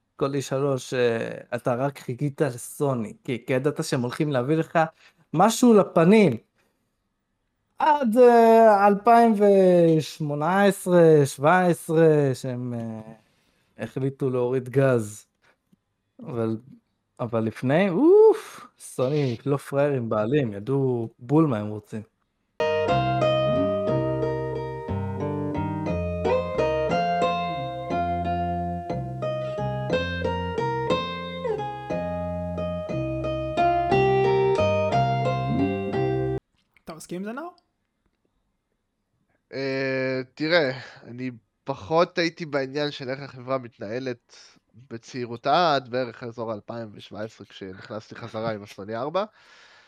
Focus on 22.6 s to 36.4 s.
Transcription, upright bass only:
Already playing: G2
22.89 C2
23.56 G2
23.89 C2
24.89 G2
25.56 G2
25.89 F2
26.55 C2
26.89 F2
27.56 C2
27.90 F2
28.91 C2
29.58 C2
29.92 F2
30.58 C2
30.91 F2
31.55 C2
31.91 F2
32.90 C2
33.57 C2
33.91 C2
34.59 G2
34.92 C2
35.58 G2
35.93 C2

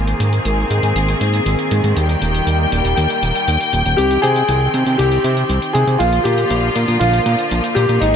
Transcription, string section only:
Already playing: D#3 A#3 C4 G#4
1.96 G3 A#3 G5
3.98 D#3 C4
6.00 D3 F3 A#3 F4
8.02 D#3 C4 G#4

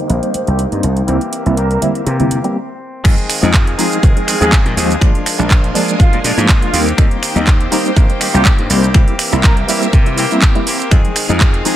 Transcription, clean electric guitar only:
Already playing: C4 G4
0.08 D#3 A#3
0.12 C4 G4
1.07 E3 A#3 C4 G4
1.56 E3 A#3 C4 G4
2.04 E3 A#3
2.09 C4 G4
3.04 D#3 G#3 C4 G#4
3.42 G#3 C4 G#4
3.53 D#3 G#3 C4 G#4
3.78 D#3 G#3 C4 G#4
4.02 D#3 G#3 C4 G#4
4.27 D#3 G#3 C4 G#4
4.51 D#3 C4 G#4
4.76 D#3 G#3 C4 G#4
4.89 G#3 C4 G#4
5.01 F3 G#3 D4 F4
5.38 G#3 D4 F4
5.50 F3 G#3 D4 F4
5.74 F3 G#3 D4 F4
5.99 F3 G#3 D4 F4
6.23 F3 G#3 D4 F4
6.37 G#3 D4 F4
6.48 F3 G#3 D4 F4
6.72 D#3 A#3 C4 G4
6.86 A#3 C4 G4
6.97 D#3 A#3 C4 G4
7.35 A#3 C4 G4
7.47 D#3 A#3 C4 G4
7.71 D#3 A#3 C4 G4
7.84 A#3 C4 G4
7.95 D#3 A#3 C4 G4
8.20 D#3 A#3 C4 G4
8.45 D#3 A#3 C4 G4
8.69 D#3 A#3 C4 G4
8.82 A#3 C4 G4
8.94 E3 A#3 C4 G4
9.32 A#3 C4 G4
9.43 E3 A#3 C4 G4
9.68 E3 A#3 C4 G4
9.81 A#3 C4 G4
9.92 E3 A#3 C4 G4
10.17 E3 A#3 C4 G4
10.42 E3 C4
10.66 E3 A#3 C4 G4
10.79 A#3 C4 G4
10.91 D#3 G#3 C4 G#4
11.28 G#3 C4 G#4
11.40 D#3 G#3 C4 G#4
11.64 D#3 G#3 C4 G#4

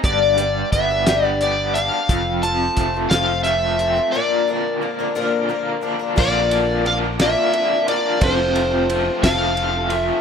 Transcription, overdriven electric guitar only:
0.03 G2
0.37 G3
0.72 B3
1.06 G4
1.41 B3
1.75 D4
2.09 F2
2.44 F3
2.78 A3
3.12 F4
3.45 A3
3.79 C4
4.14 A#2
4.48 D3
4.82 A#3
5.15 F4
5.50 A#3
5.83 D4
6.16 A#2 D3 A#3 D4 F4
6.51 A#3 D4 F4
6.85 D3 A#3 D4 F4
7.19 A#3 D4 F4
7.52 D3 A#3 D4 F4
7.87 A#3 D4 F4
8.20 F2 C3 F3 A3 C4 F4
8.55 F3 A3 C4 F4
8.90 F3 A3 C4 F4
9.23 F3 A3 C4 F4
9.57 F3 A3 C4 F4
9.90 F3 A3 C4 F4

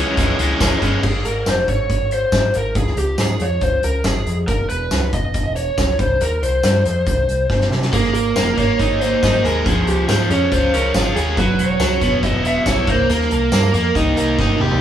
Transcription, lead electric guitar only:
1.05 G#4
1.26 A#4
1.48 C5
1.69 C#5
2.13 C5
2.56 A#4
2.77 G#4
2.99 G4
3.21 G#4
3.42 C#5
3.63 C5
3.84 A#4
4.06 G#4
4.48 A#4
4.69 B4
5.14 D#5
5.56 C#5
6.00 C5
6.21 A#4
6.43 C5
7.94 G#4
8.14 A#4
8.59 C#5
9.01 C5
9.46 A#4
9.67 G#4
9.89 G4
10.08 G#4
10.31 C#5
10.53 C5
10.74 A#4
10.96 G#4
11.16 G#4
11.39 B4
11.60 C#5
12.25 D#5
12.47 E5
12.68 C#5
12.89 C5
13.11 A#4
13.33 A#4

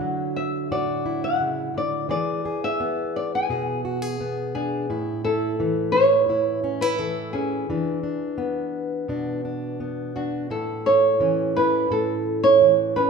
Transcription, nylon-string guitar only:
Already playing: F#5
0.36 E5
0.72 D5
1.24 F#5
1.78 D5
2.11 D5
2.64 E5
3.16 D5
3.35 G#5
4.55 G#4
5.24 A4
5.92 C#5
6.81 B4
6.98 A4
7.33 G#4
10.16 F#4
10.51 A4
10.86 C#5
11.56 B4
11.92 A4
12.44 C#5
12.96 B4

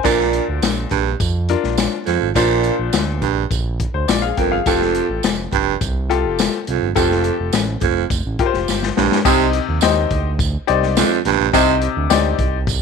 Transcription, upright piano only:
Already playing: C5 G#5
0.04 A#2 D4 F4 A#4
1.50 D4 F4 A#4
2.36 A#2 D4 F4 C5
3.94 C5
4.08 F4 D5
4.22 G#4 F5
4.37 A#4 G5
4.52 G#4 F5
4.67 F4 G4 A4
6.10 F4 G4 A4
6.95 F4 G4 A4
8.39 F4 G4 A#4
8.46 C5
9.25 C3 D#4 G4 C5 D#5
9.82 D#4 G4 C5 D#5
10.67 D#4 G4 C5 D5
11.53 C3 D#4 G4 C5 D#5
12.10 D#4 G4 C5 D5

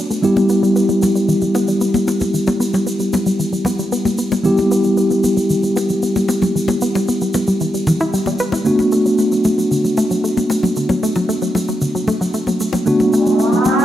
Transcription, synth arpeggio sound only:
0.10 A3
0.23 E3
0.37 G3
0.50 B3
0.63 G3
0.76 B3
0.89 G3
1.02 B3
1.16 G3
1.28 E3
1.42 G3
1.55 B3
1.68 G3
1.81 B3
1.95 G3
2.08 B3
2.21 G3
2.34 E3
2.47 G3
2.60 B3
2.74 G3
2.87 B3
3.00 G3
3.13 B3
3.26 G3
3.39 E3
3.53 G3
3.66 B3
3.79 G3
3.92 B3
4.06 G3
4.19 B3
4.32 G3
4.45 E3
4.58 G3
4.71 B3
4.85 G3
4.97 B3
5.11 G3
5.24 B3
5.37 G3
5.50 E3
5.64 G3
5.76 B3
5.90 G3
6.03 B3
6.16 G3
6.29 B3
6.43 G3
6.55 E3
6.69 G3
6.82 B3
6.95 G3
7.09 B3
7.22 G3
7.35 B3
7.48 G3
7.61 E3
7.74 G3
7.87 E3
8.01 E4
8.14 G3
8.27 G3
8.40 B4
8.53 E4
8.66 D3
8.79 F#3
8.92 A3
9.06 F#3
9.19 A3
9.32 F#3
9.45 A3
9.58 F#3
9.71 D3
9.84 F#3
9.98 A3
10.11 F#3
10.24 A3
10.37 F#3
10.50 A3
10.63 F#3
10.77 D3
10.90 F#3
11.03 A3
11.16 F#3
11.29 A3
11.42 F#3
11.55 A3
11.69 F#3
11.82 D3
11.95 F#3
12.08 A3
12.21 F#3
12.34 A3
12.47 F#3
12.61 A3
12.74 F#3
12.87 D3
13.00 F#3
13.13 A3
13.26 F#3
13.40 A3
13.53 F#3
13.66 A3
13.79 F#3

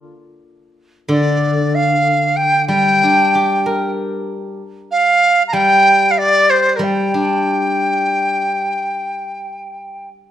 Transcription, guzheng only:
Already playing: F4
1.09 D3
2.68 G3
3.03 D4
3.35 G4
3.66 A#4
5.53 G3
6.79 G3
7.14 D4

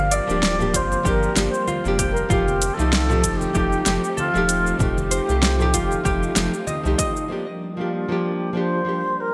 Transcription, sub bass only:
Already playing: G1
0.29 D1
0.74 G1
1.05 G1
1.37 G1
1.85 F1
2.30 F1
2.79 C2
3.24 F1
3.55 F1
3.87 F1
4.35 D#1
4.80 F1
5.29 C2
5.74 F1
6.05 F1
6.37 F1
6.85 C2

